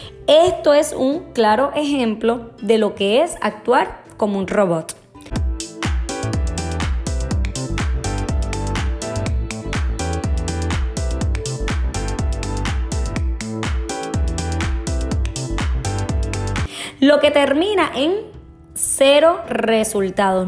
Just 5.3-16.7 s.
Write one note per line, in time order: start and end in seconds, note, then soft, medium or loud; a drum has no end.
5.30 16.66 E4 medium
5.30 16.66 A4 medium
5.36 kick loud
5.36 closed hi-hat medium
5.60 open hi-hat loud
5.84 kick loud
5.84 clap loud
5.84 closed hi-hat medium
6.09 6.26 C#4 medium
6.09 6.26 G4 medium
6.09 6.26 B4 medium
6.09 6.26 G5 loud
6.09 open hi-hat medium
6.23 6.31 A2 medium
6.23 closed hi-hat soft
6.33 6.84 E2 loud
6.33 6.55 E3 medium
6.33 6.55 D4 medium
6.33 6.55 G4 medium
6.33 6.55 B4 medium
6.33 6.55 E5 medium
6.33 kick loud
6.33 closed hi-hat medium
6.47 closed hi-hat soft
6.58 6.75 E3 medium
6.58 6.75 D4 medium
6.58 6.75 G4 medium
6.58 6.75 B4 medium
6.58 6.75 G5 loud
6.58 open hi-hat loud
6.67 9.26 D5 medium
6.72 closed hi-hat soft
6.82 6.92 E1 medium
6.82 kick loud
6.82 clap loud
6.82 closed hi-hat medium
7.07 7.32 C3 medium
7.07 7.32 C4 medium
7.07 7.32 G4 medium
7.07 7.32 B4 medium
7.07 7.32 E5 medium
7.07 kick medium
7.07 open hi-hat medium
7.20 7.28 C2 medium
7.20 closed hi-hat soft
7.31 7.50 G2 loud
7.31 kick loud
7.31 closed hi-hat medium
7.45 finger snap medium
7.55 7.66 C3 medium
7.55 open hi-hat loud
7.69 7.77 G1 medium
7.79 kick loud
7.79 clap loud
7.79 closed hi-hat medium
7.94 8.01 C2 medium
8.04 8.23 G1 medium
8.04 8.21 G2 medium
8.04 8.21 B3 medium
8.04 8.21 G4 medium
8.04 8.21 A4 medium
8.04 8.21 G5 loud
8.04 open hi-hat medium
8.18 closed hi-hat soft
8.29 8.79 G1 medium
8.29 8.50 G2 medium
8.29 8.50 B3 medium
8.29 8.50 G4 medium
8.29 8.50 A4 medium
8.29 8.50 E5 medium
8.29 kick loud
8.29 closed hi-hat medium
8.42 closed hi-hat medium
8.53 8.70 G2 medium
8.53 8.70 B3 medium
8.53 8.70 G4 medium
8.53 8.70 A4 medium
8.53 8.70 A5 loud
8.53 finger snap medium
8.53 open hi-hat loud
8.67 closed hi-hat medium
8.77 8.88 G2 medium
8.77 kick loud
8.77 clap loud
8.77 closed hi-hat medium
9.02 9.25 A2 medium
9.02 9.25 B3 medium
9.02 9.25 G4 medium
9.02 9.25 A4 medium
9.02 9.25 E5 medium
9.02 open hi-hat medium
9.16 9.23 G1 medium
9.16 closed hi-hat medium
9.26 9.45 A1 medium
9.26 finger snap medium
9.26 kick loud
9.26 closed hi-hat medium
9.51 9.61 A2 medium
9.51 finger snap medium
9.51 open hi-hat loud
9.64 9.72 G1 medium
9.75 kick loud
9.75 clap loud
9.75 closed hi-hat medium
9.89 9.97 A1 medium
9.99 10.18 E2 medium
9.99 10.16 C#4 medium
9.99 10.16 G4 medium
9.99 10.16 B4 medium
9.99 10.16 G5 loud
9.99 open hi-hat medium
10.13 closed hi-hat medium
10.24 10.74 E2 loud
10.24 10.46 E3 medium
10.24 10.46 D4 medium
10.24 10.46 G4 medium
10.24 10.46 B4 medium
10.24 10.46 E5 medium
10.24 kick loud
10.24 closed hi-hat medium
10.38 closed hi-hat medium
10.48 10.65 E3 medium
10.48 10.65 D4 medium
10.48 10.65 G4 medium
10.48 10.65 B4 medium
10.48 10.65 G5 loud
10.48 open hi-hat medium
10.57 13.16 D5 medium
10.62 closed hi-hat medium
10.72 10.83 E1 medium
10.72 kick loud
10.72 clap loud
10.72 closed hi-hat medium
10.97 11.22 C3 medium
10.97 11.22 C4 medium
10.97 11.22 G4 medium
10.97 11.22 B4 medium
10.97 11.22 E5 medium
10.97 kick medium
10.97 open hi-hat medium
11.11 11.18 C2 medium
11.11 closed hi-hat medium
11.21 11.40 G2 medium
11.21 kick loud
11.21 closed hi-hat medium
11.35 finger snap medium
11.46 11.56 C3 medium
11.46 open hi-hat loud
11.59 11.67 G1 medium
11.70 kick loud
11.70 clap loud
11.70 closed hi-hat medium
11.84 11.92 C2 medium
11.94 12.13 G1 medium
11.94 12.11 G2 medium
11.94 12.11 B3 medium
11.94 12.11 G4 medium
11.94 12.11 A4 medium
11.94 12.11 G5 loud
11.94 open hi-hat medium
12.08 closed hi-hat medium
12.19 12.69 G1 loud
12.19 12.41 G2 medium
12.19 12.41 B3 medium
12.19 12.41 G4 medium
12.19 12.41 A4 medium
12.19 12.41 E5 medium
12.19 kick loud
12.19 closed hi-hat medium
12.33 closed hi-hat medium
12.43 12.60 G2 medium
12.43 12.60 B3 medium
12.43 12.60 G4 medium
12.43 12.60 A4 medium
12.43 12.60 A5 loud
12.43 finger snap medium
12.43 open hi-hat loud
12.57 closed hi-hat medium
12.67 12.78 G2 medium
12.67 kick loud
12.67 clap loud
12.67 closed hi-hat medium
12.92 13.15 A2 medium
12.92 13.15 B3 medium
12.92 13.15 G4 medium
12.92 13.15 A4 medium
12.92 13.15 E5 medium
12.92 kick medium
12.92 open hi-hat medium
13.06 13.13 G1 medium
13.06 closed hi-hat medium
13.16 finger snap medium
13.16 kick loud
13.16 closed hi-hat medium
13.41 13.73 A2 medium
13.41 finger snap medium
13.41 open hi-hat loud
13.65 kick loud
13.65 clap loud
13.65 closed hi-hat medium
13.89 14.06 C#4 medium
13.89 14.06 G4 medium
13.89 14.06 B4 medium
13.89 14.06 G5 loud
13.89 open hi-hat medium
14.03 closed hi-hat medium
14.14 14.64 E2 loud
14.14 14.36 E3 medium
14.14 14.36 D4 medium
14.14 14.36 G4 medium
14.14 14.36 B4 medium
14.14 14.36 E5 medium
14.14 kick loud
14.14 closed hi-hat medium
14.28 closed hi-hat medium
14.38 14.55 E3 medium
14.38 14.55 D4 medium
14.38 14.55 G4 medium
14.38 14.55 B4 medium
14.38 14.55 G5 medium
14.38 open hi-hat loud
14.48 16.66 D5 medium
14.48 closed hi-hat medium
14.62 14.73 E1 medium
14.62 kick loud
14.62 clap loud
14.62 closed hi-hat medium
14.87 15.12 C3 medium
14.87 15.12 C4 medium
14.87 15.12 G4 medium
14.87 15.12 B4 medium
14.87 15.12 E5 medium
14.87 kick medium
14.87 open hi-hat loud
15.01 15.09 C2 medium
15.01 closed hi-hat medium
15.11 15.30 G2 loud
15.11 kick loud
15.11 closed hi-hat medium
15.25 finger snap medium
15.36 15.46 C3 medium
15.36 open hi-hat loud
15.50 15.57 G1 medium
15.60 kick loud
15.60 clap loud
15.60 closed hi-hat medium
15.74 15.82 C2 medium
15.85 16.03 G1 medium
15.85 16.01 G2 medium
15.85 16.02 B3 medium
15.85 16.02 G4 medium
15.85 16.01 A4 medium
15.85 16.02 G5 loud
15.85 open hi-hat medium
15.99 closed hi-hat medium
16.09 16.59 G1 medium
16.09 16.31 G2 medium
16.09 16.31 B3 medium
16.09 16.31 G4 medium
16.09 16.31 A4 medium
16.09 16.31 E5 medium
16.09 kick loud
16.09 closed hi-hat medium
16.23 closed hi-hat medium
16.33 16.50 G2 medium
16.33 16.50 B3 medium
16.33 16.50 G4 medium
16.33 16.50 A4 medium
16.33 16.50 A5 loud
16.33 finger snap medium
16.33 open hi-hat loud
16.47 closed hi-hat medium
16.57 16.66 G2 medium
16.57 kick loud
16.57 clap loud
16.57 closed hi-hat medium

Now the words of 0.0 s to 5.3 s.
Esto es un claro ejemplo de lo que es actuar como un robot.